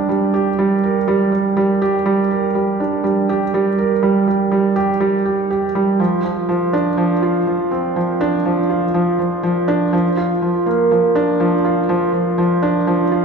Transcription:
felt piano
Already playing: G3 D4 G4 A#4
0.09 G3
0.34 G4
0.59 G3
0.83 A#4
1.08 G3
1.32 G3
1.57 G3
1.82 G4
2.06 G3
2.31 A#4
2.55 G3
2.80 D4
3.04 G3
3.29 G4
3.54 G3
3.78 A#4
4.03 G3
4.27 G3
4.52 G3
4.76 G4
5.00 G3
5.25 G4
5.50 G4
5.75 G3
6.00 F3
6.24 F3
6.49 F3
6.73 D4
6.97 F3
7.22 F4
7.47 F3
7.71 C4
7.96 F3
8.21 D4
8.45 F3
8.70 F4
8.94 F3
9.19 F3
9.43 F3
9.68 D4
9.93 F3
10.17 F4
10.42 F3
10.66 A#3
10.91 F3
11.15 D4
11.40 F3
11.65 F4
11.89 F3
12.13 F3
12.38 F3
12.62 D4
12.87 F3
13.12 F4

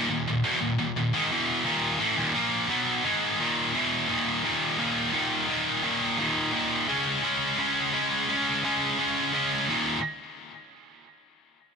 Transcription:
distorted electric guitar
0.10 D#2 A#2
0.27 D#2 A#2
0.44 E2 B2
0.61 D#2 A#2
0.78 D#2 A#2
0.96 D#2 A#2
1.13 G#2 D#3
1.31 E2 B2 E3
1.65 D#2 A#2 D#3
2.00 A2 E3
2.17 D#2 A#2
2.34 A#2 F3 A#3
2.68 B2 F#3 B3
3.04 G#2 D#3 G#3
3.40 D#2 A#2 D#3
3.74 E2 B2 E3
4.08 D#2 A#2 D#3
4.44 D#2 A#2 D#3
4.78 D#2 A#2 D#3
5.13 D#2 A#2 D#3
5.48 D#2 A#2 D#3
5.83 D#2 A#2 D#3
6.19 D#2 A#2 D#3
6.52 D#2 A#2 D#3
6.88 C#3 G#3 C#4
7.23 C#3 G#3 C#4
7.58 C#3 G#3 C#4
7.93 C#3 G#3 C#4
8.29 C#3 G#3 C#4
8.64 C#3 G#3 C#4
8.99 C#3 G#3 C#4
9.33 C#3 G#3 C#4
9.69 D#2 A#2 D#3

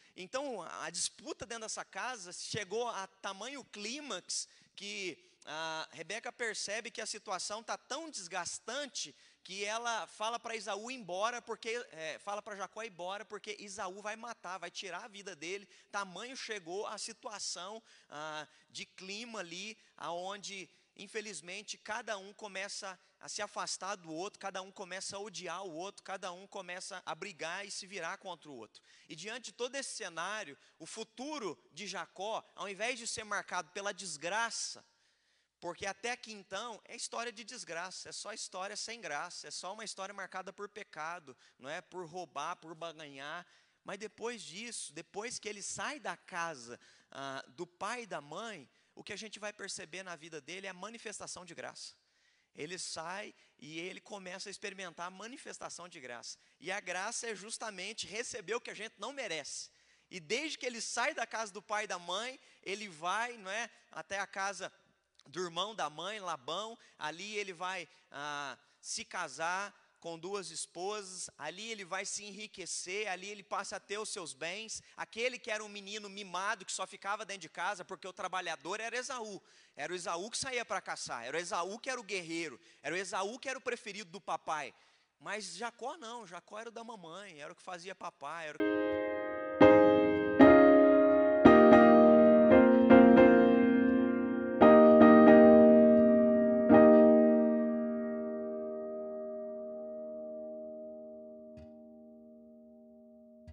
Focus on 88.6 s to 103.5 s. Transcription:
grand piano
Already playing: D#4 G#4 C5
89.61 D#4 G#4 C5
90.39 C#4 D#4 E4 G#4 D#5
90.46 F4
91.45 A#3 D#4 F4 G4 D#5
91.71 A#3 D#4 F4 G4 D#5
92.50 A#3 C4 F4 C5
92.90 A#3 C4 F4 C5
93.16 A#3 C4 F4 C5
94.61 A#3 D#4 G4 D#5
95.00 A#3 D#4 G4 D#5
95.26 A#3 D#4 G4 D#5
96.69 A#3 D#4 G4
96.74 D#5

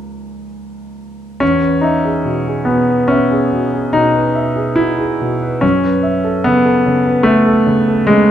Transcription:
grand piano
Already playing: F3 A#3 D#4 G#4 C#5
1.40 E2 C#4
1.61 B4
1.81 D#4 E5
2.05 G#4
2.25 B2
2.47 G#4
2.65 B2 B3
2.89 B4
3.08 C#4 E5
3.31 G#4
3.53 B2
3.74 G#4
3.93 B2 D#4
4.14 B4
4.35 E5
4.56 G#4
4.76 B2 E4
4.99 G#4
5.21 B2
5.42 B4
5.61 F#2 C#4
5.84 B4
6.03 E5
6.24 A4
6.44 C#3 B3
6.65 A4
6.86 C#3
7.06 B4
7.23 A3 E5
7.46 A4
7.67 C#3
7.88 A4
8.07 C#3 G#3

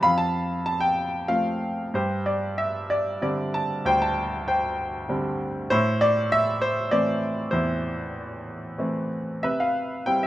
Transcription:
grand piano
0.03 F2 F5 B5
0.18 A5
0.66 A5
0.80 G5
1.28 F3 A3 C4 F5
1.94 G2 G4 C5
2.26 D5
2.58 E5
2.90 D5
3.22 D3 G3 C4 D5
3.54 A5
3.85 D2 C5 G5
4.02 A5
4.48 C5 G5
5.09 D3 G3 C4
5.70 A2 E4 C5
6.01 D5
6.32 E5
6.62 C5
6.91 E3 A3 C4 D5
7.51 E2 E4 C5
8.78 E3 A3 C4
9.43 C3 B4 E5
9.60 F5
10.06 G3 C4 E4 G5
10.23 E5

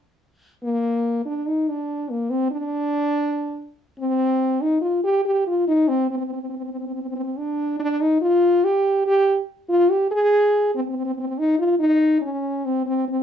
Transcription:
french horn
0.63 A#3
1.25 D4
1.47 D#4
1.69 D4
2.11 A#3
2.30 C4
2.51 D4
3.99 C4
4.61 D#4
4.81 F4
5.04 G4
5.25 G4
5.47 F4
5.68 D#4
5.88 C4
6.10 C4
6.18 C4
6.25 C4
6.32 C4
6.41 C4
6.49 C4
6.56 C4
6.64 C4
6.71 C4
6.79 C4
6.86 C4
6.94 C4
7.02 C4
7.08 C4
7.16 C4
7.23 C4
7.37 D4
7.80 D4
8.01 D#4
8.22 F4
8.64 G4
9.06 G4
9.69 F4
9.90 G4
10.11 G#4
10.75 C4
10.82 C4
10.89 C4
10.96 C4
11.05 C4
11.14 C4
11.20 C4
11.27 C4
11.38 D#4
11.59 F4
11.79 D#4
12.21 C#4
12.65 C4
12.86 C4
13.08 C4

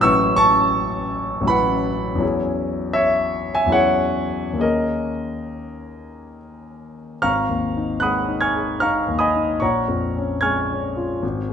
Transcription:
grand piano
Already playing: A1 F#3
0.00 C#4 E4 B4 C#6 E6
0.36 A5 C#6
1.41 A1 F#3 C#4
1.47 E4 B4 F#5 B5
2.15 E2 F#3 C#4
2.21 E4 G#4
2.93 C#5 E5
3.55 E5 G#5
3.66 E2 F#3 C#4
3.70 E4 G#4 C#5 F#5
4.53 D#2 A#3 C#4
4.59 G#4 A#4 D#5
7.22 G#1 F5 A#5 C#6 F6
7.49 D#2
7.77 D#4
8.00 G#3 F#5 B5 D#6 F#6
8.28 D#4
8.41 G#5 C#6 F6 G#6
8.56 G#4
8.80 D#4 F5 A#5 C#6 F6
9.08 D#2
9.19 D#5 G#5 B5 D#6
9.35 D#4
9.60 A#1 C#5 F#5 A#5 C#6
9.88 F2
10.17 C#4
10.41 G#3 G#5 C#6 F6 G#6
10.71 C#4
10.97 F4
11.23 G#1
11.49 G#3

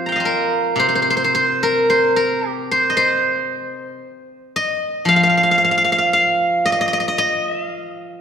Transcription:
guzheng
Already playing: F3 C4 F4 G4 C5 F5
0.06 G5 A#5
0.12 D#5 F5
0.20 C5
0.25 A#4
0.76 C3 C5
0.89 C5
0.95 C5
1.02 C5
1.10 C5
1.17 C5
1.24 C5
1.35 C5
1.63 A#4
1.90 C5
2.16 A#4
2.49 G4
2.71 C5
2.90 D#5
2.97 C5
4.56 D#5
5.05 F3 F5
5.16 F5
5.23 F5
5.29 F5
5.37 F5
5.43 F5
5.51 F5
5.58 F5
5.65 F5
5.71 F5
5.78 F5
5.84 F5
5.92 F5
5.98 F5
6.13 F5
6.66 D#5
6.72 D#5
6.81 D#5
6.88 D#5
6.93 D#5
7.00 D#5
7.08 D#5
7.18 D#5
7.47 E5
7.65 F5

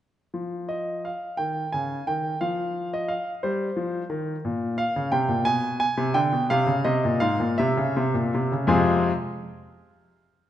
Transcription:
grand piano
0.34 F3
0.69 D#5
1.05 F5
1.37 D#3 G5
1.72 C#3 G#5
2.07 D#3 G5
2.41 F3 F5
2.93 D#5
3.08 F5
3.43 G3 C5
3.76 F3
4.10 D#3
4.45 A#2
4.78 F5
4.96 C#3
5.12 C3 G5
5.28 A#2
5.45 B2 G#5
5.80 G#5
5.97 C3
6.14 D3 G5
6.32 B2
6.50 C3 F5
6.67 C#3
6.84 C3 D#5
7.05 A#2
7.20 G#2 F5
7.40 A#2
7.58 C3 E5
7.77 C#3
7.97 C3
8.14 A#2
8.34 C3
8.52 C#3
8.67 F2 C3 G#3 C4 F4 G#4 G#5

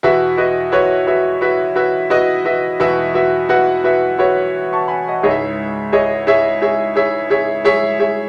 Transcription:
grand piano
0.03 E2 B2 E4 F#4 B4 E5
0.37 E4 F#4 B4 D#5
0.72 E4 F#4 B4 C#5
1.06 E4 F#4 B4 E5
1.41 E4 F#4 B4 E5
1.75 E4 F#4 B4 E5
2.10 E4 F#4 B4 D#5
2.45 E4 F#4 B4 E5
2.80 E2 B2 E4 F#4 B4 E5
3.14 E4 F#4 B4 E5
3.49 E4 F#4 B4 F#5
3.84 E4 F#4 B4 E5
4.18 E4 F#4 B4 C#5
4.73 A5 C#6
4.88 G#5 B5
5.08 D#5 F#5
5.23 C#2 G#2 E4 G#4 C#5 D#5
5.30 E5
5.92 E4 G#4 C#5 D#5
6.27 E4 G#4 C#5 E5
6.61 E4 G#4 C#5 E5
6.95 E4 G#4 C#5 E5
7.30 E4 G#4 C#5 E5
7.65 E4 G#4 C#5 E5
7.99 E4 G#4 C#5 E5

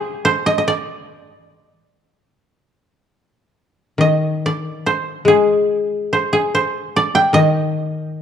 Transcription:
koto
Already playing: G#4 C5
0.25 C5
0.46 D#5
0.58 D#5
0.68 D5
3.98 D#3 D#5
4.46 D5
4.86 C5
5.25 G#3 G#4
6.13 C5
6.33 G#4
6.55 C5
6.96 D5
7.15 G5
7.33 D#3 D#5

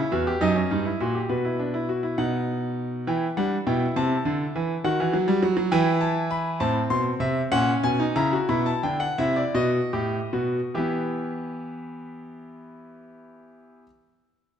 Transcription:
grand piano
Already playing: E4 C#5
0.12 E2 F#4
0.27 G4
0.41 F#2 D#4 D#5
0.56 C#4
0.71 G2 D#4
0.85 E4
1.00 A#2 F#4
1.15 G4
1.29 B2 F#4 B4
1.45 E4
1.59 D4
1.74 E4
1.89 F#4
2.03 E4
2.18 B2 D#4 F#5
3.07 E3 E4 G5
3.37 G3 D4 F#5
3.67 B2 E4 G5
3.96 C3 A5
4.25 D3
4.55 E3
4.84 D#3 F#4 F#5
5.00 E3
5.13 F#3
5.28 G3
5.43 F#3
5.57 F#3
5.72 E3 E4 G5
6.01 A5
6.31 B5
6.60 A2 C4 A5
6.90 B2 C6
7.20 C3 E5
7.52 A#2 C#4 F#5
7.83 B2 G#5
8.00 D#4
8.16 C#3 E4 A#5
8.32 F#4
8.49 B2 E4 B5
8.66 A5
8.83 D3 D4 G5
9.00 F#5
9.18 C3 E4 E5
9.36 D5
9.54 B2 F#4 D#5
9.93 A2 G4
10.33 B2 F#4
10.74 E3 B3 E4 G4 E5

